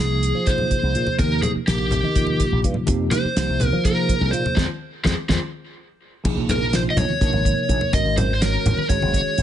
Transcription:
Already playing: C3 G#4
0.00 F3 A#3 D#4 G#4
0.11 C2
0.23 closed hi-hat
0.35 F3, low conga
0.47 C3 F3 A#3 D#4 G#4 C5, kick, closed hi-hat
0.58 low conga
0.71 kick, closed hi-hat
0.82 C2, low conga
0.95 A#2, closed hi-hat, low conga
1.07 muted slap bass stroke, low conga
1.18 D#2 C3 F3 A#3 D#4 G4 A#4, kick, closed hi-hat, high conga
1.42 G#4, closed hi-hat, low conga
1.55 muted slap bass stroke
1.66 A#1 C3 F3 A#3 D#4 G4 A#4, snare, closed hi-hat, low conga
1.80 A#1
1.91 closed hi-hat, low conga
2.03 D#3, high conga, low conga
2.15 C3 F3 A#3 D#4 F4, kick, snare, closed hi-hat, low conga
2.27 low conga
2.40 kick, snare, closed hi-hat
2.51 A#1, low conga
2.62 G2, kick, closed hi-hat, low conga
2.74 muted slap bass stroke, low conga
2.86 F2 C3 F3 A#3 D#4 G4, kick, closed hi-hat, high conga
3.11 C5, snare, closed hi-hat, low conga
3.25 muted slap bass stroke
3.36 C2 C3 F3 A#3 D#4 G4, snare, closed hi-hat
3.49 C2
3.60 closed hi-hat, low conga
3.66 A#4
3.72 F3, high conga, low conga
3.84 C3 F3 A#3 D#4 G#4 A#4, kick, closed hi-hat, low conga
4.09 kick, closed hi-hat
4.21 C2, low conga
4.31 A#2 C5, closed hi-hat, low conga
4.46 muted slap bass stroke, low conga
4.55 F2 F3 G#3 C4 F4 G#4 C5, kick, snare, high conga
5.04 F2 F3 G#3 C4 F4 G#4 C5, kick, snare, high conga
5.29 F2 F3 G#3 C4 F4 G#4 C5, kick, snare, high conga
6.24 A#1 C3 F3 A#3 D#4 G#4, kick, crash, high conga, low conga
6.36 A#1, low conga
6.49 A#4, closed hi-hat, low conga
6.61 low conga
6.73 C3 F3 A#3 D#4 F4 C5, snare, closed hi-hat
6.90 D#5
6.96 A#1 C#5, snare, closed hi-hat, low conga
7.09 high conga
7.20 A#1 C3 F3 A#3 D#4 A#4, kick, snare, closed hi-hat
7.33 G#1, low conga
7.45 kick, closed hi-hat
7.57 muted slap bass stroke
7.69 A#1, kick, closed hi-hat
7.81 muted slap bass stroke, low conga
7.92 G#1 D#3 G#3 C#4 F#4 A#4 D#5, kick, closed hi-hat, high conga, low conga
8.05 G#1, low conga
8.17 C5, closed hi-hat, low conga
8.30 C5, low conga
8.41 D#3 G#3 C#4 F#4 A#4 C#5, snare, closed hi-hat
8.65 G#1, closed hi-hat, low conga
8.78 muted slap bass stroke, high conga
8.88 G#1 D#3 G#3 C#4 F#4 G#4 C#5, kick, closed hi-hat
9.02 F#1, low conga
9.14 kick, snare, closed hi-hat
9.26 muted slap bass stroke
9.38 G#1, closed hi-hat

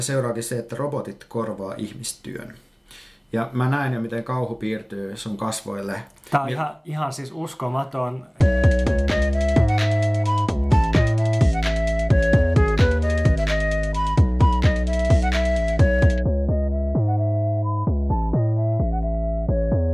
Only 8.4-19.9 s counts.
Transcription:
8.41 B1 C#5, kick, closed hi-hat
8.64 B1, kick, closed hi-hat
8.72 closed hi-hat
8.79 closed hi-hat
8.87 C#2 C#5, kick, closed hi-hat
8.99 closed hi-hat
9.10 C#2 D#5, kick, clap, closed hi-hat
9.22 closed hi-hat
9.33 E5, closed hi-hat
9.41 closed hi-hat
9.48 closed hi-hat
9.56 G#2, kick, closed hi-hat
9.68 F#5, closed hi-hat
9.79 E5, clap, closed hi-hat
9.91 closed hi-hat
10.02 closed hi-hat
10.14 closed hi-hat
10.25 B5, closed hi-hat
10.38 closed hi-hat
10.48 C#2, kick, closed hi-hat
10.72 A1 A5, kick, closed hi-hat
10.84 closed hi-hat
10.95 A2 D#5, kick, clap, closed hi-hat
11.07 closed hi-hat
11.18 E5, closed hi-hat
11.25 closed hi-hat
11.33 closed hi-hat
11.41 A1, kick, open hi-hat
11.53 F#5, closed hi-hat
11.64 E5, clap, closed hi-hat
11.76 closed hi-hat
11.87 closed hi-hat
11.99 closed hi-hat
12.10 A1 C#5, kick, closed hi-hat
12.22 closed hi-hat
12.33 E2, kick, closed hi-hat
12.56 G#1 G#4, kick, closed hi-hat
12.68 closed hi-hat
12.79 D#2 B4, kick, clap, closed hi-hat
12.91 closed hi-hat
13.02 D#5, closed hi-hat
13.10 closed hi-hat
13.18 closed hi-hat
13.25 G#1, kick, closed hi-hat
13.37 E5, closed hi-hat
13.48 D#5, clap, closed hi-hat
13.60 closed hi-hat
13.72 closed hi-hat
13.83 closed hi-hat
13.95 B5, closed hi-hat
14.07 closed hi-hat
14.18 B1, kick, closed hi-hat
14.41 B1 B5, kick, closed hi-hat
14.53 closed hi-hat
14.64 B1 D#5, kick, clap, closed hi-hat
14.76 closed hi-hat
14.87 E5, closed hi-hat
14.93 closed hi-hat
14.99 closed hi-hat
15.05 closed hi-hat
15.10 B1, kick, open hi-hat
15.22 F#5, closed hi-hat
15.33 E5, clap, closed hi-hat
15.45 closed hi-hat
15.56 A1, closed hi-hat
15.68 closed hi-hat
15.79 B1 C#5, kick, closed hi-hat
16.02 B1, kick, closed hi-hat
16.10 closed hi-hat
16.18 closed hi-hat
16.25 C#2 C#5, closed hi-hat
16.37 closed hi-hat
16.48 C#2 D#5, closed hi-hat
16.61 closed hi-hat
16.72 E5, closed hi-hat
16.79 closed hi-hat
16.87 closed hi-hat
16.95 G#2, closed hi-hat
17.07 F#5, closed hi-hat
17.18 E5, closed hi-hat
17.30 closed hi-hat
17.41 closed hi-hat
17.53 closed hi-hat
17.64 B5, closed hi-hat
17.76 closed hi-hat
17.87 C#2, closed hi-hat
18.10 A1 A5, closed hi-hat
18.22 closed hi-hat
18.33 A2 D#5, closed hi-hat
18.45 closed hi-hat
18.56 E5, closed hi-hat
18.64 closed hi-hat
18.72 closed hi-hat
18.79 A1, closed hi-hat
18.91 F#5, closed hi-hat
19.02 E5, closed hi-hat
19.14 closed hi-hat
19.25 closed hi-hat
19.37 closed hi-hat
19.48 A1 C#5, closed hi-hat
19.61 closed hi-hat
19.71 E2, closed hi-hat

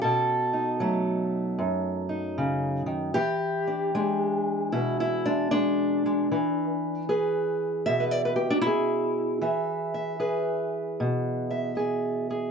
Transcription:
0.02 B2 A4
0.53 D#4
0.80 F#3 A3
1.59 F#2
2.09 D#4
2.38 C#3
2.86 D#3
3.14 E3 G4
3.67 D4
3.95 G#3 D4
4.72 B2 E4
5.00 E4
5.26 G#3 D4
5.51 G#3 D4
6.06 G#3
6.32 E3
7.09 G#4 B4
7.86 B2 E5
8.00 B4
8.11 D5
8.25 B4
8.36 G4
8.50 D4
8.62 E4
8.67 G#4
9.42 E3 E5
9.94 E5
10.20 G#4 B4
11.00 B2
11.51 E5
11.77 G#4 D5
12.30 G#4

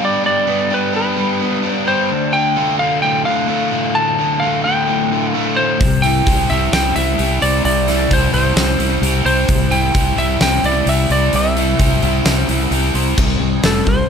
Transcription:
Already playing: G3 B3 D4
0.00 G3 G4
0.05 D5
0.25 G2 D5
0.48 B3
0.70 D4 G4 B4
0.93 B3 D4 B4
1.17 G3
1.42 B3
1.65 D4
1.86 G3 G4 C5
2.11 D2
2.33 D3 G5
2.56 A3 F4
2.79 D3 A3 F5
3.02 A2 G5
3.25 D3 F5
3.50 A3
3.71 A2 F4
3.95 D2 A5
4.20 D3
4.40 A3 F4 F5
4.64 D3 A3 G5
4.89 A2
5.11 D3
5.32 A3 F5
5.57 A2 F4 C5
5.81 C2 C3, kick, open hi-hat
6.02 E4 G5, open hi-hat
6.27 C2 G4 C5, kick, open hi-hat
6.50 C2 E4 G4 E5, open hi-hat
6.72 C2 C4 G5, snare, open hi-hat
6.96 C2 E4 E5, open hi-hat
7.19 C2 G4, open hi-hat
7.41 C2 C4 C5 D5, open hi-hat
7.65 C2 C3 D5, open hi-hat
7.88 E4, snare, open hi-hat
8.11 C2 G4 C5, kick, open hi-hat
8.33 C2 E4 G4 C5, open hi-hat
8.56 C2 C4, snare, open hi-hat
8.79 C2 E4, open hi-hat
9.02 C2 G4, open hi-hat
9.25 C2 C4 C5, open hi-hat
9.48 C2 C3, kick, open hi-hat
9.71 E4 G5, open hi-hat
9.94 C2 G4 C5, kick, open hi-hat
10.16 C2 E4 G4 E5, open hi-hat
10.41 C2 C4 G5, snare, open hi-hat
10.63 C2 E4 D5, open hi-hat
10.86 C2 G4 E5, open hi-hat
11.10 C2 C4 C5 D5, open hi-hat
11.33 C2 C3 E5, open hi-hat
11.57 E4, open hi-hat
11.79 C2 G4 C5, kick, open hi-hat
12.02 C2 E4 G4, open hi-hat
12.25 C2 C4, snare, open hi-hat
12.48 C2 E4, open hi-hat
12.71 C2 G4, open hi-hat
12.94 C2 C4 C5, open hi-hat
13.17 C2 C3 G3 C4, kick, crash
13.40 C2 C3 G3
13.63 F1 C3 G3 C4 A4, snare, open hi-hat
13.86 C2 C3 G3 C5, kick

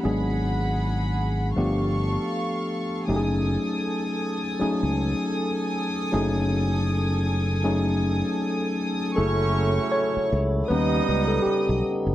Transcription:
0.03 G#1 F#3 G#3 B3 D4 G#4 F#5 B5
1.56 G1 F3 A3 B3 D4 G4 A4 F5 C#6
3.08 F#1 F#3 A3 C#4 D#4 G4 A4 G#5 D#6
3.16 G#4
4.60 F#3 A3 C#4 D#4 G#4, muted fingered electric bass stroke
4.83 C#2
6.12 F#1 F#3 A3 C#4 D#4 G#4
7.63 F#3 A3 C#4 D#4 G#4
9.16 F#1 C#3 F#3 A3 C#4 E4 G#4 A4 C#5 C#6
9.92 C#5
10.17 muted fingered electric bass stroke
10.32 C#2
10.68 D#2 G3 B3 C#4 D#4 B4 D#5 D#6
11.09 C#2
11.27 A4
11.42 G4, muted fingered electric bass stroke
11.69 B1
12.07 F#1

